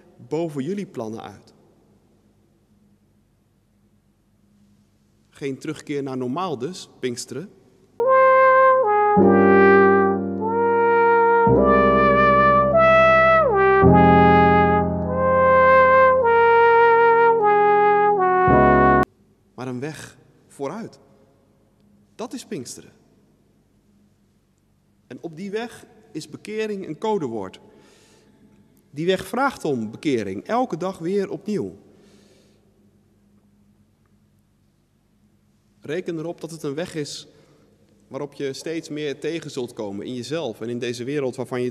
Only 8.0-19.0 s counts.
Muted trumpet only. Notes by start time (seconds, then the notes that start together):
8.05 C5
8.83 G#4
9.24 G4
10.41 A#4
11.58 D5
12.73 E5
13.51 G4
13.90 G#4
15.06 C5
16.22 A#4
17.40 G#4
18.18 F#4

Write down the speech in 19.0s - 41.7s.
maar een weg vooruit. Dat is Pinksteren. En op die weg is bekering een codewoord. Die weg vraagt om bekering, elke dag weer opnieuw. Reken erop dat het een weg is waarop je steeds meer tegen zult komen in jezelf en in deze wereld waarvan je